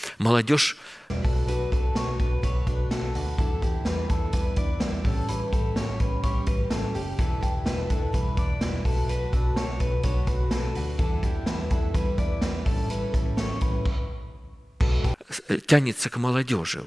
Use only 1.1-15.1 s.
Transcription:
Already playing: E1 G3 D4 E4 B4 D5
1.22 B1 A3 D4 F#4 A4 B4, kick, open hi-hat
1.47 B2 F#3 A3 D4 F#4 B4, closed hi-hat
1.71 B1 A3 D4 F#4 A4 B4, kick, closed hi-hat
1.95 B1 A3 D4 F#4 B4 C#5, snare, closed hi-hat
2.20 B1 A3 D4 F#4 B4, kick, closed hi-hat
2.42 B1 B2 F#3 A3 D4 F#4 B4 C#5, kick, closed hi-hat
2.67 B1 A3 D4 F#4 B4, kick, closed hi-hat
2.90 B1 A3 D4 F#4 A4 B4, snare, closed hi-hat
3.14 D2 A3 D4 F#4 B4, open hi-hat
3.38 E2 E3 G3 D4 E4 A4 B4, kick, closed hi-hat
3.62 E2 D4 E4 G4 B4, kick, closed hi-hat
3.85 E2 G3 D4 E4 B4, snare, closed hi-hat
4.09 E2 D4 E4 A4 B4, kick, closed hi-hat
4.32 E2 E3 G3 D4 E4 B4, kick, closed hi-hat
4.56 E2 D4 E4 B4 D5, kick, closed hi-hat
4.80 E2 G3 D4 E4 B4, snare, closed hi-hat
5.04 A1 G3 C#4 G4 A4, kick, open hi-hat
5.28 A2 E3 G3 C#4 G4 B4, closed hi-hat
5.52 A1 G3 C#4 G4 A4, kick, closed hi-hat
5.75 A1 E3 G3 C#4 C#5, snare, closed hi-hat
5.80 G4
5.99 A1 G3 C#4 G4 B4, kick, closed hi-hat
6.23 A1 A2 E3 G3 C#4 G4 C#5, kick, closed hi-hat
6.46 A1 G3 C#4 G4 B4, kick, closed hi-hat
6.70 A1 E3 G3 C#4 G4 A4, snare, closed hi-hat
6.95 F#1 G3 C#4 G4, open hi-hat
7.18 E1 E3 G3 D4 E4 A4 B4, kick, closed hi-hat
7.41 E1 D4 E4 G4 B4, kick, closed hi-hat
7.65 E1 G3 D4 E4 B4, snare, closed hi-hat
7.88 E1 D4 E4 A4 B4, kick, closed hi-hat
8.13 E1 E3 G3 D4 E4 B4, kick, closed hi-hat
8.37 E1 D4 E4 B4 D5, kick, closed hi-hat
8.61 E1 G3 D4 E4 B4, snare, closed hi-hat
8.84 B1 A3 D4 F#4 A4 B4, kick, open hi-hat
9.08 B2 F#3 A3 D4 F#4 B4, closed hi-hat
9.32 B1 A3 D4 F#4 A4 B4, kick, closed hi-hat
9.55 B1 A3 D4 F#4 B4 C#5, snare, closed hi-hat
9.80 B1 A3 D4 F#4 B4, kick, closed hi-hat
10.03 B1 B2 F#3 A3 D4 F#4 B4 C#5, kick, closed hi-hat
10.27 B1 D4 F#4 B4, kick, closed hi-hat
10.31 A3
10.51 B1 A3 D4 F#4 A4, snare, closed hi-hat
10.55 B4
10.75 D2 A3 D4 F#4 B4, open hi-hat
10.98 E2 E3 G3 D4 E4 A4 B4, kick, closed hi-hat
11.23 E2 D4 E4 G4 B4, kick, closed hi-hat
11.46 E2 G3 D4 E4 B4, snare, closed hi-hat
11.70 E2 E4 A4 B4, kick, closed hi-hat
11.74 D4
11.94 E2 E3 G3 D4 E4 B4, kick, closed hi-hat
12.18 E2 E4 B4 D5, kick, closed hi-hat
12.23 D4
12.42 E2 G3 D4 E4 B4, snare, closed hi-hat
12.66 A1 G3 C#4 E4 A4, kick, open hi-hat
12.89 A2 E3 G3 C#4 E4 A4 B4, closed hi-hat
13.12 A1 G3 C#4 E4 A4, kick, closed hi-hat
13.36 A1 G3 C#4 E4 A4 C#5, snare, closed hi-hat
13.61 A1 G3 C#4 E4 A4 B4, kick, closed hi-hat
13.85 kick, crash
14.80 B1 B2 F#3 A3 D4 F#4 A4 B4, kick, crash
15.04 B1 A3 D4 F#4 G4 B4, kick, closed hi-hat

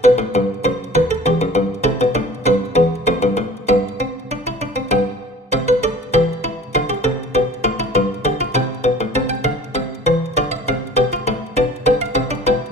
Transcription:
0.04 B2 B4
0.18 A2
0.35 G2
0.64 F#2 C5
0.95 D#2 B4
1.11 A4
1.26 E2 G4
1.41 F#2
1.55 G2
1.84 C3 E4 A4
2.01 B2
2.15 A2 D4
2.46 G2 C4 B4
2.75 E2 B3
3.07 F2 A3 C5
3.22 G2
3.37 A2
3.69 G2 B3 E5
4.00 C4
4.31 D4
4.47 E4
4.61 D4
4.76 C4
4.91 G2 B3 G5
5.52 C3 C5 E5
5.68 B4
5.83 A4 D5
6.14 E3 G4 E5
6.44 E4
6.75 D3 F4 F5
6.90 G4
7.04 C3 A4
7.35 B2 G4
7.64 A2 F4
7.80 E4
7.95 G2 F4
8.25 D3 G4
8.41 F4
8.55 C3 E4 G5
8.84 B2
9.01 A2
9.15 C3 C4 A5
9.29 G5
9.44 D3 F5
9.75 C3 E5
10.06 E3 C5
10.37 D3 F4 D5
10.52 E5
10.68 C3 F5
10.97 B2 G4 G5
11.13 F4
11.27 A2 E4
11.57 B2 D4 A5
11.86 D3 B3 G5
12.01 F5
12.15 C3 C4 E5
12.31 D4
12.47 B2 E4 G5

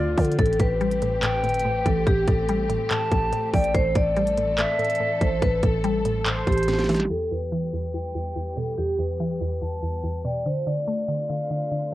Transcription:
Already playing: D2 D3 A3 C4 F4 D5
0.18 D3 F3, kick, closed hi-hat, open hi-hat
0.25 closed hi-hat
0.32 closed hi-hat
0.39 A1 A2 E3 A3 G4 A4, kick, closed hi-hat
0.46 closed hi-hat
0.53 closed hi-hat
0.60 A1 A2 B4, kick, closed hi-hat
0.81 G3, closed hi-hat
0.91 closed hi-hat
1.02 A2, closed hi-hat
1.23 A2 G5, clap, closed hi-hat
1.43 G1 A2, closed hi-hat
1.49 closed hi-hat
1.54 closed hi-hat
1.59 closed hi-hat
1.65 A1 A2
1.86 A1 E3 A4, kick, closed hi-hat
2.06 A1 A2 G4, kick, closed hi-hat
2.27 A1 A2 A4, kick, closed hi-hat
2.48 G3, closed hi-hat
2.69 A2, closed hi-hat
2.90 A2 A5, clap, closed hi-hat
3.11 A1 A2, kick, closed hi-hat
3.32 A2, closed hi-hat
3.53 A1 E3 D5 G5, kick, closed hi-hat, open hi-hat
3.64 closed hi-hat
3.74 A1 A2 A4 C5, kick, closed hi-hat
3.95 A1 A2 D5, kick, closed hi-hat
4.16 G3, closed hi-hat
4.27 closed hi-hat
4.37 A2, closed hi-hat
4.58 A2 E5, clap, closed hi-hat
4.79 A2, closed hi-hat
4.85 closed hi-hat
4.90 closed hi-hat
4.95 closed hi-hat
5.00 A2
5.21 A1 E3 C5, kick, closed hi-hat
5.42 A1 A2 B4, kick, closed hi-hat
5.63 A1 A2 A4, kick, closed hi-hat
5.84 G3, closed hi-hat
6.05 A2, closed hi-hat
6.26 A2 C5, clap, closed hi-hat
6.47 A1 A2 G4, kick, closed hi-hat
6.52 closed hi-hat
6.58 closed hi-hat
6.63 closed hi-hat
6.68 A2, snare, closed hi-hat
6.73 snare
6.79 snare
6.84 snare
6.89 E3, snare, closed hi-hat, open hi-hat
6.94 snare, closed hi-hat
7.00 snare, closed hi-hat
7.05 snare
7.10 E2 E3 G3 B3 G4 A4
7.31 E2 B4
7.52 E3
7.73 E2
7.94 E2 G5
8.15 E2
8.36 E2
8.57 B2 A4
8.78 E2 G4
8.99 E2 B4
9.20 E3
9.41 E2
9.62 E2 A5
9.83 E2
10.04 E2
10.25 B2 D5 G5
10.46 D3 A3 C4 F4 C5
10.67 D3 D5
10.88 A3
11.08 D3
11.30 D3 F5
11.51 D3
11.72 D3

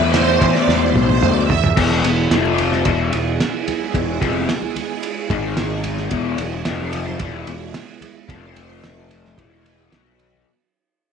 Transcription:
Already playing: E2 B2 E3 A3 B3 E4
0.00 E2 C5, low conga
0.14 snare, ride
0.41 E3 D5, kick, ride
0.55 snare
0.67 E2 C5, snare
0.83 B4
0.94 B1 C5, high tom, high conga
1.09 high tom, high conga
1.22 D2 D5, mid tom, high conga
1.37 E5, high conga
1.49 E2, floor tom, low conga
1.64 floor tom, low conga
1.76 E1 E2 B2 E3 B3 E4 G#4 B4, kick, crash
1.91 snare
2.03 E1 E2 B2, ride
2.30 F1 F2 C3 F3 C4 F4 C5, snare, ride, high conga
2.45 high conga
2.58 ride, low conga
2.72 snare, high conga
2.85 E1 E2 B2 E3 G#3 B3 E4 G#4, kick, ride
3.13 E1 E2 B2, ride
3.40 snare, ride
3.68 ride, high conga, low conga
3.94 E1 E2 B2, kick, ride
4.21 F1 F2 C3 F3, kick, ride
4.49 snare, ride, high conga
4.62 high conga
4.76 ride, low conga
5.03 ride
5.30 G#1 G#2 D#3 G#3 D#4, kick, ride
5.57 snare, ride
5.84 ride, high conga, low conga
5.97 snare
6.11 E1 E2 B2 E3 B3 E4, kick, ride
6.38 E1 E2 B2, ride, high conga
6.65 F1 F2 C3 F3 C4 F4 C5, snare, ride, high conga
6.80 high conga
6.93 ride, low conga
7.08 high conga
7.20 E1 E2 B2 E3 G#3 B3 E4 G#4, kick, ride
7.47 E1 E2 B2, ride
7.74 snare, ride
8.01 ride, high conga, low conga
8.28 F1 F2 C3 F3 C4 F4 C5, kick, ride
8.56 ride, high conga
8.84 snare, ride, high conga, low conga
9.09 ride, low conga
9.23 snare, high conga
9.36 E1 E2 B2 E3 G#3 B3 E4 G#4, kick, ride
9.65 ride, low conga
9.91 B1 B2 F#3 B3 F#4 B4, snare, ride, high conga
10.06 high conga
10.19 ride, low conga
10.34 low conga

